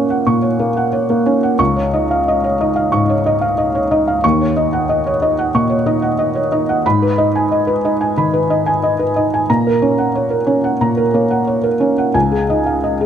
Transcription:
Already playing: A#2 A#3 C#4 C#5 F#5 C#6
0.10 F#5
0.27 A#2 C#6
0.42 C#5
0.60 A#3
0.77 F#5
0.93 C#5
1.10 A#3
1.26 C#4 C#5
1.43 F#5
1.59 C#2 C#6
1.76 C#5
1.93 D#4 D#5
2.11 F5
2.28 D#5
2.44 C#5
2.60 D#4 D#5
2.76 F5
2.92 G#2 C#6
3.10 C#5
3.26 D#4 D#5
3.41 F5
3.58 D#5
3.75 C#5
3.91 D#4 D#5
4.08 F5
4.24 D#2 C#6
4.41 C#5
4.57 D#4 D#5
4.73 F#5
4.89 D#5
5.07 C#5
5.22 D#4 D#5
5.39 F#5
5.54 A#2 C#6
5.70 C#5
5.86 D#4 D#5
6.02 F#5
6.19 D#5
6.35 C#5
6.52 D#4 D#5
6.69 F#5
6.86 G#2 B5
7.02 B4
7.18 D#4 D#5
7.36 G#5
7.52 D#5
7.67 B4
7.85 D#4 D#5
8.01 G#5
8.17 D#3 B5
8.33 B4
8.50 D#4 D#5
8.66 G#5
8.83 D#5
8.99 B4
9.16 D#4 D#5
9.34 G#5
9.50 A#2 A#5
9.67 A#4
9.82 C#4 C#5
9.98 F#5
10.15 C#5
10.30 A#4
10.46 C#4 C#5
10.64 F#5
10.81 A#2 A#5
10.97 A#4
11.14 A#3 C#5
11.31 F#5
11.47 C#5
11.63 A#4
11.80 C#4 C#5
11.98 F#5
12.14 C#2 G#5
12.32 G#4
12.50 D#4 D#5
12.66 F5
12.84 D#5
13.01 G#4

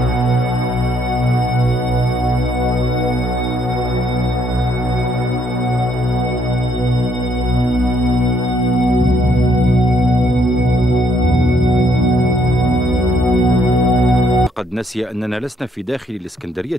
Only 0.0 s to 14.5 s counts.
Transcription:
Already playing: B1 B2 F#5
6.24 B1 B2 B3 F#5
7.35 F#4
9.01 C#2
10.44 F#5
11.24 E2

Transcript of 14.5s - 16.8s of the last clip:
قد نسي أننا لسنا في داخل الإسكندرية